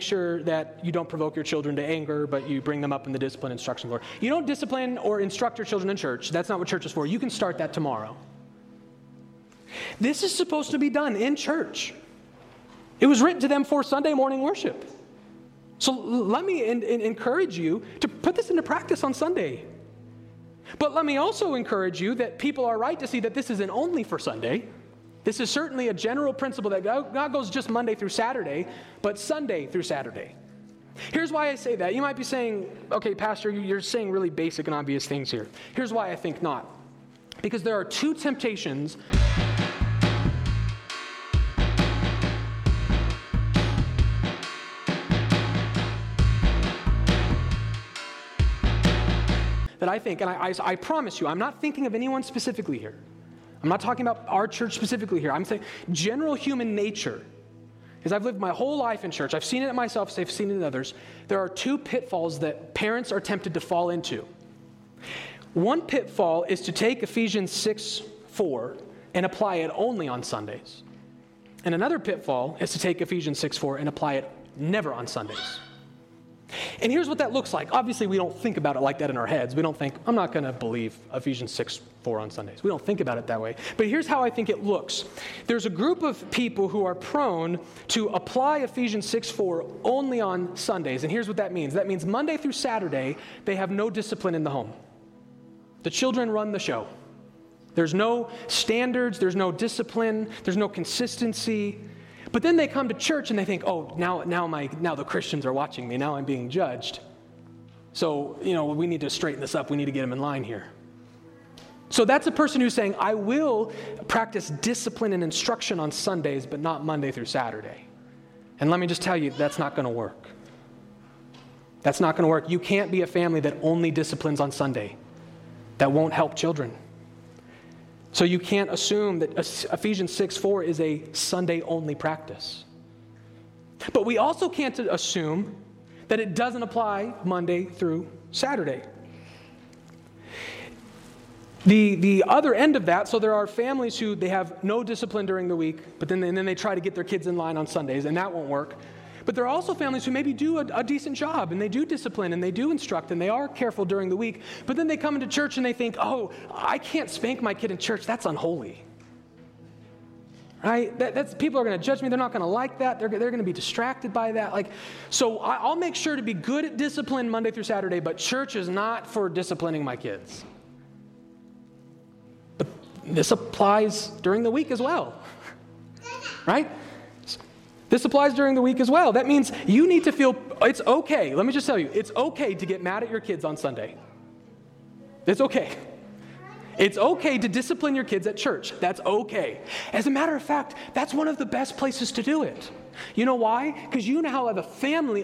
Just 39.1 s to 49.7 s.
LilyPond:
<<
  \new Staff \with { instrumentName = "Upright bass" } { \clef bass \time 4/4 \key c \major \tempo 4 = 68 a,,16 a,,16 r16 a,,8 e,,16 a,,16 r4 a,,4~ a,,16 | a,,16 a,,16 r16 a,,8 e,,16 a,,16 r4 a,,4~ a,,16 | a,,16 a,,16 r16 a,,8 e,,16 a,,16 r4 a,,4~ a,,16 | }
  \new DrumStaff \with { instrumentName = "Drums" } \drummode { \time 4/4 <cymc bd cymr>16 sn16 <cymr sn>8 <cymr sn>8 cymr16 cymr16 cymr8 <bd cymr>16 sn16 <cymr sn>16 sn16 <cymr sn>8 | <bd cymr>16 sn16 cymr8 <hho sn>16 cymr16 <bd cymr>16 sn16 cymr8 <cymr sn>16 sn16 <cymr sn>16 sn16 <cymr sn>8 | <bd cymr>16 sn16 <cymr sn>8 <cymr sn>8 cymr16 cymr16 cymr8 <bd cymr>16 sn16 <cymr sn>16 sn16 <cymr sn>8 | }
>>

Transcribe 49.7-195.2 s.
that I think, and I, I, I promise you, I'm not thinking of anyone specifically here. I'm not talking about our church specifically here. I'm saying general human nature. Because I've lived my whole life in church, I've seen it myself, I've seen it in others. There are two pitfalls that parents are tempted to fall into. One pitfall is to take Ephesians 6 4 and apply it only on Sundays. And another pitfall is to take Ephesians 6 4 and apply it never on Sundays. And here's what that looks like. Obviously, we don't think about it like that in our heads. We don't think, I'm not going to believe Ephesians 6 4 on Sundays. We don't think about it that way. But here's how I think it looks there's a group of people who are prone to apply Ephesians 6 4 only on Sundays. And here's what that means that means Monday through Saturday, they have no discipline in the home. The children run the show. There's no standards, there's no discipline, there's no consistency. But then they come to church and they think, oh, now, now, my, now the Christians are watching me, now I'm being judged. So, you know, we need to straighten this up, we need to get them in line here. So that's a person who's saying, I will practice discipline and instruction on Sundays, but not Monday through Saturday. And let me just tell you, that's not going to work. That's not going to work. You can't be a family that only disciplines on Sunday. That won't help children. So you can't assume that Ephesians 6 4 is a Sunday only practice. But we also can't assume that it doesn't apply Monday through Saturday. The, the other end of that, so there are families who they have no discipline during the week, but then, and then they try to get their kids in line on Sundays, and that won't work. But there are also families who maybe do a, a, decent job and they do discipline and they do instruct and they are careful during the week. But then they come into church and they think, oh, I can't spank my kid in church. That's unholy. Right? That, that's, people are going to judge me. They're not going to like that. They're, they're going to be distracted by that. Like, so I, I'll make sure to be good at discipline Monday through Saturday, but church is not for disciplining my kids. But this applies during the week as well. Right? This applies during the week as well. That means you need to feel it's okay. Let me just tell you, it's okay to get mad at your kids on Sunday. It's okay. It's okay to discipline your kids at church. That's okay. As a matter of fact, that's one of the best places to do it. You know why? Because you now have a family,